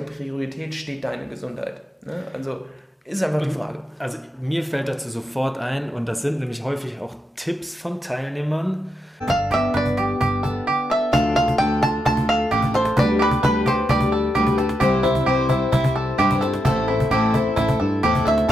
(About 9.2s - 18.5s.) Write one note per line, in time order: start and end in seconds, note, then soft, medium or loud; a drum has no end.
9.27 9.67 G1 medium
9.27 9.70 G2 medium
9.27 10.20 D4 medium
9.27 9.51 A4 medium
9.27 9.53 F5 medium
9.27 cajon bass medium
9.51 10.45 B3 medium
9.51 9.74 G4 medium
9.51 9.76 E5 medium
9.51 cajon bass medium
9.51 cajon slap medium
9.74 10.13 G1 medium
9.74 10.16 D3 medium
9.74 9.97 B4 medium
9.74 10.64 D5 medium
9.74 cajon slap medium
9.85 cajon bass medium
9.97 10.19 G4 medium
9.97 11.11 G4 medium
9.97 cajon slap medium
10.20 10.60 G1 medium
10.20 10.62 G2 medium
10.20 11.10 D4 soft
10.20 10.43 G4 medium
10.20 cajon bass medium
10.43 11.11 B3 soft
10.43 10.66 A4 medium
10.43 cajon bass medium
10.67 11.09 D3 medium
10.67 10.90 G4 medium
10.90 11.12 A4 medium
10.90 11.14 E5 medium
11.12 11.52 D2 loud
11.12 12.94 D2 medium
11.12 11.35 D3 medium
11.12 12.93 D3 medium
11.12 12.93 F3 medium
11.12 11.36 A3 medium
11.12 12.94 A3 soft
11.12 11.36 D4 medium
11.12 12.94 D4 medium
11.12 11.36 F4 medium
11.12 11.36 A4 medium
11.12 11.34 A4 medium
11.12 12.95 A4 medium
11.12 11.35 F5 medium
11.12 cajon bass loud
11.35 11.58 D4 soft
11.35 11.59 F4 medium
11.35 11.59 F4 soft
11.35 11.59 A4 medium
11.35 11.58 F5 medium
11.35 cajon bass medium
11.48 cajon bass medium
11.58 11.98 D2 medium
11.58 11.82 D3 medium
11.58 11.82 A3 medium
11.58 11.82 D4 medium
11.58 11.81 F4 medium
11.58 11.82 A4 medium
11.58 11.80 A4 medium
11.58 11.82 G5 medium
11.81 12.05 D4 soft
11.81 12.05 F4 soft
11.81 12.04 F4 medium
11.81 12.04 A4 soft
11.81 12.05 A5 medium
11.81 cajon bass medium
12.05 12.44 D2 medium
12.05 12.51 A3 medium
12.05 12.51 D4 medium
12.05 12.28 F4 medium
12.05 12.52 F4 medium
12.05 12.52 A4 medium
12.05 12.29 A5 loud
12.05 cajon bass loud
12.17 cajon bass medium
12.29 12.51 A4 medium
12.29 12.76 F5 medium
12.51 12.90 A1 medium
12.51 12.74 D3 medium
12.51 12.75 A3 medium
12.51 12.75 D4 medium
12.51 12.75 F4 medium
12.51 12.74 G4 medium
12.51 12.74 A4 medium
12.51 cajon slap medium
12.62 cajon bass medium
12.74 12.99 F4 soft
12.74 12.96 A4 medium
12.74 12.98 A4 soft
12.74 12.98 C5 medium
12.74 cajon slap medium
12.79 12.98 D4 soft
12.85 cajon slap medium
12.96 14.77 D2 medium
12.96 13.36 D2 loud
12.96 14.77 D3 medium
12.96 13.21 D3 medium
12.96 14.77 G3 medium
12.96 13.21 G3 medium
12.96 14.77 B3 medium
12.96 14.78 D4 medium
12.96 13.21 D4 medium
12.96 13.19 B4 medium
12.96 14.78 B4 medium
12.96 13.22 D5 medium
12.96 cajon bass medium
12.96 cajon bass loud
13.00 13.22 G4 medium
13.00 13.20 B4 medium
13.19 13.42 G4 medium
13.19 13.44 B4 medium
13.19 13.43 B4 medium
13.23 13.43 D4 soft
13.23 13.44 G4 soft
13.31 cajon bass medium
13.43 13.82 D2 medium
13.43 13.66 D3 medium
13.43 13.66 G3 medium
13.43 13.67 D4 medium
13.43 13.67 G4 medium
13.43 13.66 B4 medium
13.43 13.67 B4 medium
13.43 13.66 B4 medium
13.43 cajon bass medium
13.43 cajon slap medium
13.66 13.88 G4 medium
13.66 13.90 G4 soft
13.66 13.89 B4 medium
13.66 13.88 C5 medium
13.66 cajon bass medium
13.70 13.90 D4 soft
13.89 14.28 D2 medium
13.89 14.34 G3 medium
13.89 14.35 D4 medium
13.89 14.12 G4 medium
13.89 14.35 G4 medium
13.89 14.36 B4 medium
13.89 14.55 D5 medium
13.89 cajon bass loud
13.89 cajon slap medium
14.01 cajon bass medium
14.12 14.35 A4 medium
14.34 14.74 D2 medium
14.34 14.58 D3 medium
14.34 14.58 G3 medium
14.34 14.58 D4 medium
14.34 14.58 G4 medium
14.34 14.55 B4 medium
14.34 cajon slap medium
14.47 cajon bass medium
14.57 14.81 D4 soft
14.57 14.81 G4 soft
14.57 14.80 A4 medium
14.57 14.80 B4 medium
14.57 cajon slap medium
14.69 cajon slap medium
14.79 16.60 C2 medium
14.79 15.20 C2 loud
14.79 15.03 C3 medium
14.79 16.61 C3 medium
14.79 15.04 E3 medium
14.79 16.60 G3 medium
14.79 15.04 G3 medium
14.79 16.61 C4 medium
14.79 15.04 C4 medium
14.79 16.61 E4 medium
14.79 15.03 E4 medium
14.79 15.03 G4 medium
14.79 16.61 C5 medium
14.79 15.01 C5 medium
14.79 cajon bass loud
15.03 15.26 G3 soft
15.03 15.27 C4 medium
15.03 15.26 E4 medium
15.03 15.27 E4 medium
15.03 15.26 C5 medium
15.03 cajon bass medium
15.15 cajon bass medium
15.26 15.66 C2 medium
15.26 15.50 C3 medium
15.26 15.50 E3 medium
15.26 15.50 G3 medium
15.26 15.50 C4 medium
15.26 15.50 E4 medium
15.26 15.49 G4 medium
15.26 15.47 C5 medium
15.49 15.72 C4 medium
15.49 15.71 E4 medium
15.49 15.73 E4 medium
15.49 15.72 C5 medium
15.49 cajon bass medium
15.53 15.70 G3 soft
15.72 16.11 C2 medium
15.72 16.18 G3 medium
15.72 16.18 C4 medium
15.72 15.95 E4 medium
15.72 16.19 E4 medium
15.72 16.19 C5 medium
15.72 cajon bass loud
15.84 cajon bass medium
15.96 16.18 A4 medium
16.18 16.58 G2 medium
16.18 16.41 C3 medium
16.18 16.42 E3 medium
16.18 16.42 G3 loud
16.18 16.42 C4 medium
16.18 16.40 E4 loud
16.18 16.41 G4 medium
16.18 16.39 C5 medium
16.18 cajon slap medium
16.31 cajon bass medium
16.41 16.66 G3 soft
16.41 16.65 C4 soft
16.41 16.65 E4 medium
16.41 16.64 A4 medium
16.41 16.64 C5 medium
16.41 cajon slap medium
16.54 cajon slap medium
16.63 18.44 A1 medium
16.63 17.04 A1 loud
16.63 18.44 A2 medium
16.63 16.88 A2 medium
16.63 16.88 E3 medium
16.63 18.44 A3 medium
16.63 16.88 A3 medium
16.63 18.44 C4 medium
16.63 16.88 C4 loud
16.63 18.45 E4 medium
16.63 16.87 E4 medium
16.63 16.87 A4 medium
16.63 18.45 C5 medium
16.63 cajon bass loud
16.67 16.86 A4 loud
16.88 17.11 A3 soft
16.88 17.11 C4 medium
16.88 17.10 E4 medium
16.88 17.11 E4 medium
16.88 17.11 A4 medium
17.00 cajon bass medium
17.11 17.50 A1 medium
17.11 17.34 A2 medium
17.11 17.34 E3 medium
17.11 17.34 A3 medium
17.11 17.34 C4 medium
17.11 17.34 E4 medium
17.11 17.33 G4 medium
17.11 17.33 A4 medium
17.11 cajon bass medium
17.11 cajon slap medium
17.34 17.57 A3 soft
17.34 17.58 C4 medium
17.34 17.55 E4 medium
17.34 17.57 E4 medium
17.34 17.57 A4 medium
17.34 cajon bass medium
17.56 17.76 A1 medium
17.56 18.03 A3 medium
17.56 18.03 C4 medium
17.56 17.79 E4 medium
17.56 cajon bass loud
17.56 cajon slap medium
17.61 18.04 E4 medium
17.61 18.04 A4 medium
17.68 cajon bass medium
17.80 18.01 G2 medium
17.80 18.02 A4 medium
18.03 18.24 E2 medium
18.03 18.26 A2 medium
18.03 18.26 E3 medium
18.03 18.26 A3 medium
18.03 18.26 C4 medium
18.03 18.27 E4 medium
18.03 18.25 G4 medium
18.03 18.25 A4 medium
18.03 cajon slap medium
18.15 cajon bass medium
18.25 18.47 D2 medium
18.25 18.49 A3 soft
18.25 18.50 C4 soft
18.25 18.50 E4 soft
18.25 18.47 A4 medium
18.25 18.49 A4 soft
18.25 18.48 E5 medium
18.25 cajon slap medium
18.38 cajon slap medium
18.47 18.51 D2 medium
18.47 18.51 D3 medium
18.47 18.51 A3 medium
18.47 18.51 D4 medium
18.47 18.51 F4 medium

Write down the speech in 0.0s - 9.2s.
Priorität steht deine Gesundheit. Ne? Also ist einfach die Frage. Also mir fällt dazu sofort ein, und das sind nämlich häufig auch Tipps von Teilnehmern